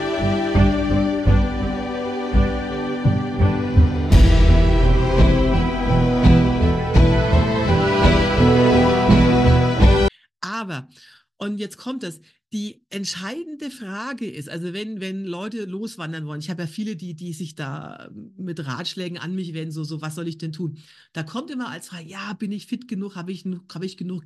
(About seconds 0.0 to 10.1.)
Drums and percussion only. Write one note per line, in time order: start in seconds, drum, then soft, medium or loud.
0.55 taiko medium
1.27 taiko medium
2.34 taiko medium
3.05 taiko mid medium
3.41 taiko low-mid medium
3.77 taiko low medium
4.12 concert bass drum medium
4.12 taiko medium
4.12 crash medium
4.48 taiko low medium
5.19 taiko medium
6.26 taiko medium
6.61 taiko low medium
6.96 taiko loud
7.33 taiko low medium
8.04 taiko medium
9.10 taiko medium
9.46 taiko low medium
9.82 taiko loud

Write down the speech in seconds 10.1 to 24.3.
Aber, und jetzt kommt es, die entscheidende Frage ist, also wenn, wenn Leute loswandern wollen, ich habe ja viele, die, die sich da mit Ratschlägen an mich wenden, so, so, was soll ich denn tun? Da kommt immer als Frage, ja, bin ich fit genug, habe ich, habe ich genug